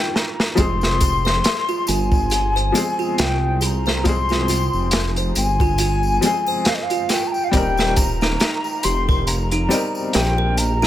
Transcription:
Already playing: felt piano D#3 G3 F4 D5, flute G5
0.15 flute A#5, snare
0.40 snare
0.55 detuned saw bass F1, felt piano F3 G#3 C4, music box F4, flute C6, kick, closed hi-hat, tambourine
0.60 felt piano G#4
0.81 snare, tambourine
1.00 music box G#4, kick, closed hi-hat, tambourine
1.25 music box C5, snare, tambourine
1.44 snare, closed hi-hat, tambourine
1.69 music box F4, tambourine
1.87 detuned saw bass G1, music box F4, flute G#5, closed hi-hat, tambourine
2.11 kick, tambourine
2.30 music box G#4, closed hi-hat, tambourine
2.56 music box C5, closed hi-hat
2.72 felt piano F3 G#3 C4, closed hi-hat, tambourine, triangle
2.78 felt piano G#4
2.99 music box F4, tambourine
3.18 detuned saw bass C2, music box F4, flute G5, snare, closed hi-hat, tambourine
3.61 music box G#4, flute C6, closed hi-hat, tambourine
3.65 flute A#5
3.86 music box C5, snare, tambourine
4.04 felt piano F3 G#3 C4, flute C6, kick, closed hi-hat, tambourine
4.09 felt piano G#4
4.29 music box F4, snare, tambourine
4.48 music box F4, closed hi-hat, tambourine
4.73 detuned saw bass F1, tambourine
4.91 music box G#4, snare, closed hi-hat, tambourine
5.16 music box C5, closed hi-hat, tambourine
5.35 detuned saw bass G1, flute G#5, closed hi-hat, tambourine
5.60 music box F4, kick, tambourine
5.78 music box F4, closed hi-hat, tambourine, triangle
6.03 tambourine
6.21 felt piano F3 G#3 C4, music box G#4, closed hi-hat, tambourine
6.26 felt piano G#4
6.46 music box C5, tambourine, triangle
6.65 flute F5, snare, closed hi-hat, tambourine
6.74 flute D#5
6.82 flute F5
6.90 music box F4, closed hi-hat, tambourine
7.09 music box F4, flute G5, snare, closed hi-hat, tambourine
7.27 flute A#5
7.31 flute G5, tambourine
7.44 flute F5
7.48 felt piano G3, flute G5
7.53 detuned saw bass D#1, felt piano C4 D#4, music box G4, kick, closed hi-hat, tambourine
7.57 felt piano A#4
7.77 music box A#4, snare, tambourine
7.96 flute A#5, kick, closed hi-hat, tambourine
8.21 music box D#4, snare, tambourine
8.40 music box D#4, snare, closed hi-hat, tambourine
8.64 tambourine
8.83 detuned saw bass F1, music box G4, flute C6, closed hi-hat, tambourine
9.09 music box A#4, kick, tambourine
9.27 flute A#5, closed hi-hat, tambourine
9.51 music box D#4, closed hi-hat
9.69 felt piano G3 C4 D#4, music box D#4, closed hi-hat, tambourine, triangle
9.74 felt piano A#4
9.95 tambourine
10.13 detuned saw bass A#1, music box G4, flute G5, snare, closed hi-hat, tambourine
10.38 music box A#4
10.57 flute A#5, closed hi-hat, tambourine
10.82 music box D#4, snare, tambourine

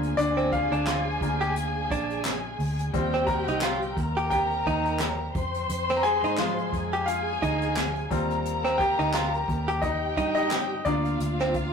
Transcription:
Already playing: fingered electric bass D2, grand piano A#3 C4 D4 F4 C5, violin section G#4 G#5
0.03 closed hi-hat
0.17 fingered electric bass D2, grand piano D4 D5, closed hi-hat
0.37 clean electric guitar C4, closed hi-hat
0.52 grand piano F4 F5, kick, closed hi-hat
0.71 fingered electric bass D2, clean electric guitar D4, closed hi-hat
0.87 clean electric guitar F4, snare, clap, closed hi-hat
1.21 fingered electric bass D2, grand piano A#3 D4 F4, kick, closed hi-hat
1.41 clean electric guitar G4, closed hi-hat
1.56 closed hi-hat
1.90 fingered electric bass A#1, clean electric guitar D4, kick, closed hi-hat
2.10 closed hi-hat
2.25 snare, clap, closed hi-hat
2.59 fingered electric bass D2, open hi-hat
2.79 closed hi-hat
2.93 fingered electric bass D#2, grand piano G3 C4 F4, violin section G4 G5, kick, closed hi-hat
3.13 clean electric guitar C4, snare
3.27 grand piano A#4 A#5, kick, closed hi-hat
3.47 fingered electric bass C2, clean electric guitar D#4, closed hi-hat
3.61 clean electric guitar F4, snare, clap, closed hi-hat
3.82 closed hi-hat
3.97 fingered electric bass D#2, violin section A#4 A#5, kick, closed hi-hat
4.16 clean electric guitar G4, closed hi-hat
4.30 grand piano G4 G5, kick, closed hi-hat
4.50 closed hi-hat
4.66 fingered electric bass D#2, clean electric guitar D#4, kick, closed hi-hat
4.85 closed hi-hat
5.00 snare, clap, closed hi-hat
5.35 fingered electric bass F2, violin section C5 C6, kick, closed hi-hat
5.54 closed hi-hat
5.69 fingered electric bass F2, closed hi-hat
5.89 clean electric guitar C4, snare, closed hi-hat
5.97 grand piano A#5
6.03 grand piano G#4 G#5, closed hi-hat
6.23 fingered electric bass G#2, clean electric guitar D#4, closed hi-hat
6.37 grand piano F3 G#3 F4, clean electric guitar F4, snare, clap, closed hi-hat
6.58 closed hi-hat
6.73 fingered electric bass F2, violin section G#4 G#5, kick, closed hi-hat
6.92 clean electric guitar G4, closed hi-hat
7.06 grand piano F4 F5, closed hi-hat
7.42 fingered electric bass D2, clean electric guitar D#4, kick, closed hi-hat
7.61 closed hi-hat
7.76 snare, clap, closed hi-hat
7.96 closed hi-hat
8.10 fingered electric bass D#2, grand piano G3 C4 F4, violin section A#4 A#5, kick, closed hi-hat
8.30 closed hi-hat
8.45 closed hi-hat
8.65 clean electric guitar C4, snare, closed hi-hat
8.78 grand piano G4 G5, kick, closed hi-hat
8.99 fingered electric bass D2, clean electric guitar D#4, closed hi-hat
9.14 clean electric guitar F4, snare, clap, closed hi-hat
9.34 closed hi-hat
9.48 fingered electric bass D#2, kick, closed hi-hat
9.68 clean electric guitar G4, closed hi-hat
9.82 grand piano D#4 D#5, violin section G4 G5, kick, closed hi-hat
10.17 fingered electric bass G2, clean electric guitar D#4, kick, closed hi-hat
10.35 grand piano D#4 D#5, closed hi-hat
10.51 snare, clap, closed hi-hat
10.85 fingered electric bass D2, grand piano A#3 D4 F4 D5, violin section F4 F5, kick, closed hi-hat
11.05 closed hi-hat
11.20 fingered electric bass D2, closed hi-hat
11.39 clean electric guitar C4, snare, closed hi-hat
11.54 kick, closed hi-hat

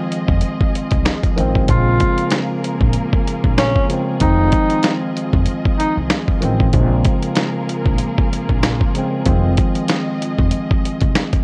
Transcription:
Already playing: tine electric piano D#3 F3 G#3 C4, string section F3 F4 G#4 D#5
0.12 closed hi-hat
0.28 upright bass F1, kick
0.41 closed hi-hat
0.60 kick
0.75 closed hi-hat
0.90 upright bass C2, kick, closed hi-hat
1.05 finger snap, snare, closed hi-hat
1.23 kick, closed hi-hat
1.35 upright bass A1, tine electric piano D#3 F3 G#3, closed hi-hat
1.40 tine electric piano C4
1.55 kick
1.67 upright bass A#1, tine electric piano C#3 F3 G#3, string section A#3 F4 G#4 A#4, tenor saxophone F4, kick, closed hi-hat
1.71 tine electric piano A#3
1.78 tine electric piano C4
2.00 kick, closed hi-hat
2.18 closed hi-hat
2.31 finger snap, snare, closed hi-hat
2.64 closed hi-hat
2.81 upright bass A#1, kick
2.93 closed hi-hat
3.13 kick
3.28 closed hi-hat
3.44 upright bass A#1, kick
3.58 tenor saxophone C#4, finger snap, snare, closed hi-hat
3.76 kick
3.88 tine electric piano C#3 F3 G#3, closed hi-hat
3.93 tine electric piano C4
4.19 upright bass F1, tine electric piano D#3 F3 G#3, string section F3 D#5, tenor saxophone D#4, kick, closed hi-hat
4.23 tine electric piano C4
4.52 kick, closed hi-hat
4.70 closed hi-hat
4.83 finger snap, snare, closed hi-hat
5.17 closed hi-hat
5.33 upright bass F1, kick
5.46 closed hi-hat
5.66 kick
5.79 tenor saxophone D#4, closed hi-hat
5.97 upright bass C2
6.10 finger snap, snare, closed hi-hat
6.28 kick
6.41 upright bass A1, tine electric piano D#3 F3 G#3, closed hi-hat
6.45 tine electric piano C4
6.60 kick
6.72 upright bass A#1, tine electric piano C#3 F3 G#3, string section A#3 F4 G#4 A#4, kick, closed hi-hat
6.76 tine electric piano A#3
6.83 tine electric piano C4
7.05 kick, closed hi-hat
7.23 closed hi-hat
7.36 finger snap, snare, closed hi-hat
7.69 closed hi-hat
7.86 upright bass A#1, kick
7.99 closed hi-hat
8.18 kick
8.33 closed hi-hat
8.49 upright bass A#1, kick
8.63 finger snap, snare, closed hi-hat
8.81 kick
8.93 tine electric piano C#3 F3 G#3, closed hi-hat
8.98 tine electric piano C4
9.24 upright bass F1, tine electric piano D#3 F3 G#3, string section F3 D#5, kick, closed hi-hat
9.29 tine electric piano C4
9.57 kick, closed hi-hat
9.75 closed hi-hat
9.88 finger snap, snare, closed hi-hat
10.22 closed hi-hat
10.38 upright bass F1, kick
10.51 closed hi-hat
10.71 kick
10.85 closed hi-hat
11.01 upright bass C2, kick, closed hi-hat
11.15 finger snap, snare, closed hi-hat
11.33 kick, closed hi-hat

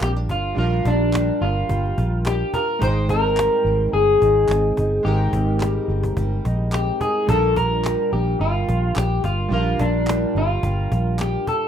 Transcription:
Already playing: nylon-string guitar A#2 G3 F4, synth keys G3 D4 F4 A#4
0.01 fingered electric bass A#1, nylon-string guitar C4, clean electric guitar G4, cajon slap, clap
0.16 nylon-string guitar D4
0.29 fingered electric bass G1, nylon-string guitar F4, clean electric guitar F4, cajon bass
0.55 fingered electric bass A#1, nylon-string guitar A#2, synth keys G3 D4 F4, clean electric guitar F4, cajon slap
0.60 synth keys A#4
0.85 fingered electric bass A#1, nylon-string guitar D4, clean electric guitar D4, cajon bass
1.13 nylon-string guitar G3, cajon slap, clap
1.41 fingered electric bass G1, nylon-string guitar D4, clean electric guitar F4, cajon slap
1.69 fingered electric bass G1, nylon-string guitar G3, cajon bass, cajon slap
1.85 cajon slap
1.98 fingered electric bass A#1, nylon-string guitar F4, cajon bass
2.25 nylon-string guitar D4, clean electric guitar G4, cajon slap, clap
2.54 nylon-string guitar F4, clean electric guitar A#4, cajon bass
2.79 fingered electric bass G#1, synth keys G#3 D#4 G5, clean electric guitar C5, cajon bass
2.83 nylon-string guitar G#2, synth keys C5
3.09 nylon-string guitar C4, clean electric guitar A#4, cajon bass
3.37 nylon-string guitar G3, cajon slap, clap
3.65 fingered electric bass G#1, nylon-string guitar C4, cajon slap
3.93 fingered electric bass G1, clean electric guitar G#4, cajon slap
4.09 cajon slap
4.22 fingered electric bass G#1, nylon-string guitar D#4, cajon bass
4.48 fingered electric bass G#1, nylon-string guitar C4, cajon slap, clap
4.77 fingered electric bass G1, nylon-string guitar D#4, cajon bass
5.03 fingered electric bass G#1, nylon-string guitar G#2, synth keys G#3 D#4 G4, clean electric guitar G4, cajon slap
5.08 synth keys A#4
5.33 fingered electric bass G#1, nylon-string guitar C4, cajon bass
5.60 nylon-string guitar G3, cajon slap, clap
5.88 fingered electric bass G1, nylon-string guitar C4, cajon slap
6.03 cajon bass
6.17 fingered electric bass G1, nylon-string guitar G3, cajon bass, cajon slap
6.33 cajon slap
6.45 fingered electric bass A#1, nylon-string guitar D#4, cajon bass
6.72 nylon-string guitar C4, clean electric guitar G4, cajon slap, clap
7.01 nylon-string guitar D#4, clean electric guitar G#4, cajon bass
7.27 fingered electric bass A#1, nylon-string guitar A#2, synth keys G3 D4 F4, clean electric guitar A4, cajon bass
7.31 synth keys A#4
7.56 nylon-string guitar D4, clean electric guitar A#4, cajon bass
7.84 nylon-string guitar G3, cajon slap, clap
8.13 fingered electric bass A#1, nylon-string guitar D4, clean electric guitar G4, cajon slap
8.40 fingered electric bass G1, nylon-string guitar G3, clean electric guitar F4, cajon slap
8.56 cajon slap
8.68 fingered electric bass A#1, nylon-string guitar F4, cajon bass
8.96 fingered electric bass A#1, nylon-string guitar D4, clean electric guitar G4, cajon slap, clap
9.24 fingered electric bass G1, nylon-string guitar F4, clean electric guitar F4, cajon bass
9.49 fingered electric bass A#1, nylon-string guitar A#2, synth keys G3 D4 F4, cajon slap
9.53 clean electric guitar F4, synth keys A#4
9.79 fingered electric bass A#1, nylon-string guitar D4, clean electric guitar D4, cajon bass
10.07 nylon-string guitar G3, cajon slap, clap
10.35 fingered electric bass G1, nylon-string guitar D4, clean electric guitar F4, cajon slap
10.63 fingered electric bass G1, nylon-string guitar G3, cajon bass, cajon slap
10.92 fingered electric bass A#1, nylon-string guitar F4, cajon bass
11.19 nylon-string guitar D4, clean electric guitar G4, cajon slap, clap
11.47 nylon-string guitar F4, clean electric guitar A4, cajon bass

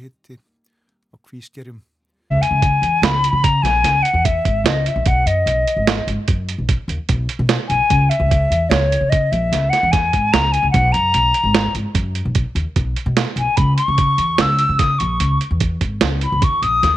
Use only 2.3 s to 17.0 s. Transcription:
Already playing: flute E5
2.42 flute G#5, closed hi-hat
2.51 upright bass C#2
2.62 kick, closed hi-hat
2.82 upright bass E2, closed hi-hat
3.02 upright bass C#2, flute B5, snare, closed hi-hat
3.24 closed hi-hat
3.33 upright bass C#3
3.44 flute A#5, kick, closed hi-hat
3.62 upright bass A#1, flute G#5, snare, closed hi-hat
3.83 upright bass C#2, snare, closed hi-hat
4.03 flute F#5, closed hi-hat
4.13 upright bass E2
4.25 flute E5, kick, closed hi-hat
4.45 upright bass G#1, kick, closed hi-hat
4.64 upright bass C#2, flute D#5, snare, closed hi-hat
4.86 flute E5, closed hi-hat
4.96 upright bass A#1
5.06 upright bass B1, flute F#5, kick, closed hi-hat
5.26 upright bass F#2, flute D#5, closed hi-hat
5.46 upright bass B1, closed hi-hat
5.68 closed hi-hat
5.77 upright bass G#1
5.87 snare, closed hi-hat
6.07 upright bass G#1, closed hi-hat
6.28 upright bass F#2, kick, closed hi-hat
6.49 closed hi-hat
6.58 upright bass B1
6.69 kick, closed hi-hat
6.88 upright bass D#2, closed hi-hat
7.09 upright bass B1, kick, closed hi-hat
7.29 closed hi-hat
7.39 upright bass B2
7.49 snare, closed hi-hat
7.69 upright bass B1, flute G#5, closed hi-hat
7.90 upright bass C#2, kick, closed hi-hat
8.10 flute E5, closed hi-hat
8.20 upright bass C#2
8.31 kick, closed hi-hat
8.50 upright bass E2, closed hi-hat
8.69 upright bass C#2, flute C#5, snare, closed hi-hat
8.92 closed hi-hat
9.01 upright bass C#3
9.10 flute D#5, kick, closed hi-hat
9.32 upright bass A#1, flute E5, closed hi-hat
9.52 upright bass C#2, snare, closed hi-hat
9.70 flute F#5, snare, closed hi-hat
9.83 upright bass E2
9.92 flute G#5, kick, snare, closed hi-hat
10.13 upright bass G#1, kick, closed hi-hat
10.33 upright bass C#2, flute A#5, snare, closed hi-hat
10.52 flute G#5, closed hi-hat
10.63 upright bass C#2
10.71 upright bass B1, flute F#5, kick, closed hi-hat
10.92 upright bass F#2, flute A#5, closed hi-hat
11.14 upright bass B1, closed hi-hat
11.34 closed hi-hat
11.43 upright bass G#1
11.55 snare, closed hi-hat
11.75 upright bass G#1, closed hi-hat
11.94 upright bass F#2, kick, closed hi-hat
12.15 closed hi-hat
12.25 upright bass B1
12.35 kick, closed hi-hat
12.55 upright bass D#2, closed hi-hat
12.76 upright bass B1, kick, closed hi-hat
12.96 closed hi-hat
13.06 upright bass B2
13.17 snare, closed hi-hat
13.36 upright bass B1, flute G#5, closed hi-hat
13.57 upright bass C#2, flute B5, kick, closed hi-hat
13.77 flute C#6, closed hi-hat
13.88 upright bass C#2
13.98 kick, closed hi-hat
14.18 upright bass E2, closed hi-hat
14.38 upright bass C#2, flute E6, snare, closed hi-hat
14.59 closed hi-hat
14.69 upright bass C#3
14.79 flute D#6, kick, snare, closed hi-hat
14.99 upright bass A#1, flute C#6, closed hi-hat
15.20 upright bass C#2, closed hi-hat
15.41 closed hi-hat
15.51 upright bass E2
15.60 kick, closed hi-hat
15.81 upright bass G#1, kick, closed hi-hat
16.01 upright bass C#2, snare, closed hi-hat
16.21 flute B5, closed hi-hat
16.32 upright bass C#2
16.42 upright bass D#2, flute C#6, kick, closed hi-hat
16.62 upright bass A#1, flute D#6, closed hi-hat
16.83 upright bass D#2, snare, closed hi-hat

